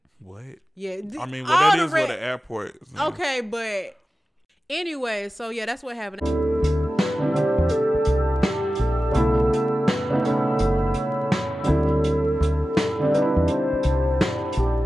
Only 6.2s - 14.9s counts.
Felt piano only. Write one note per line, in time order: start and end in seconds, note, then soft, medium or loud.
6.20 6.91 D3 medium
6.20 6.92 G3 medium
6.20 6.93 C4 medium
6.20 6.97 E4 medium
7.18 7.29 D3 medium
7.18 7.30 G3 medium
7.18 7.31 C4 medium
7.23 7.32 E4 medium
7.34 8.49 D3 medium
7.34 8.50 G3 medium
7.34 8.51 C4 medium
7.39 8.51 G4 medium
9.12 9.84 C#3 medium
9.12 9.85 A3 medium
9.12 9.86 B3 medium
9.16 9.86 E4 medium
10.10 10.19 C#3 medium
10.10 10.20 A3 medium
10.10 10.21 B3 medium
10.15 10.22 D#4 medium
10.20 11.37 C#3 medium
10.20 11.38 A3 medium
10.20 11.39 B3 medium
10.25 11.39 C#4 medium
11.63 12.68 D3 medium
11.63 11.74 F#3 medium
11.63 12.70 C4 medium
11.68 12.72 G3 medium
11.68 12.71 E4 medium
12.99 13.09 D3 medium
12.99 13.10 G3 medium
12.99 13.10 C4 medium
13.04 13.11 D4 medium
13.11 14.27 D3 medium
13.11 14.28 G3 medium
13.11 14.28 C4 medium
13.15 13.22 D#4 medium
13.22 14.32 E4 medium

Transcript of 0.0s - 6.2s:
What? Yeah, I mean, well, that is where the airport is. Okay, but anyway, so yeah, that's what happened.